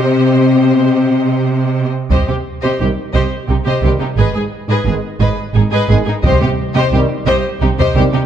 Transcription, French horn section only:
X:1
M:6/8
L:1/16
Q:3/8=58
K:Cm
V:1 name="French horn section"
C8- C2 z2 | z4 [CE] z4 z [CE] z | z4 [_CE] z4 z [CE] z | z4 [CE] z4 z [CE] z |]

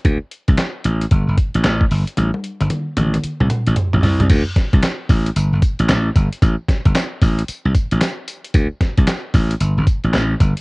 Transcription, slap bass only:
X:1
M:4/4
L:1/16
Q:"Swing 16ths" 1/4=113
K:Ddor
V:1 name="Slap bass" clef=bass
D,, z2 C,, z2 A,,,2 G,,, G,,, z A,,, A,,,2 G,,, z | A,,, z2 G,,, z2 A,,,2 z C,, z A,,, z A,,, C,, C,, | D,, z2 C,, z2 A,,,2 G,,, G,,, z A,,, A,,,2 G,,, z | A,,, z2 G,,, z2 A,,,2 z C,, z A,,, z4 |
D,, z2 C,, z2 A,,,2 G,,, G,,, z A,,, A,,,2 G,,, z |]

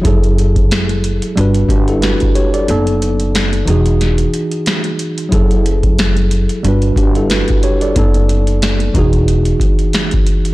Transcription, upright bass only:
X:1
M:4/4
L:1/16
Q:"Swing 16ths" 1/4=91
K:E
V:1 name="Upright bass" clef=bass
F,,,6- F,,, z =G,,,2 G,,,3 z3 | F,,,6 E,,,4 z6 | F,,,6- F,,, z =G,,,2 G,,,3 z3 | F,,,6 E,,,4 z6 |]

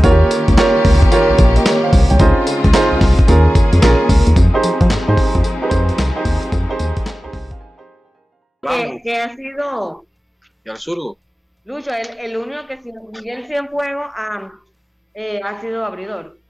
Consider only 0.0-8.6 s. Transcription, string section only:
X:1
M:4/4
L:1/8
Q:"Swing 16ths" 1/4=111
K:Ebmix
V:1 name="String section"
[E,B,DG]8 | [D,A,CF]4 [E,B,DA]4 | [F,A,CE]8- | [F,A,CE]8 |]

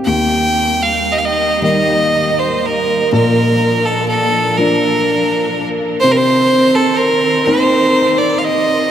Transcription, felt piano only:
X:1
M:6/8
L:1/8
Q:3/8=41
K:Eblyd
V:1 name="Felt piano" clef=bass
E,,3 [E,G,B,]3 | B,,3 [F,B,D]3 | C,3 [B,CE]3 |]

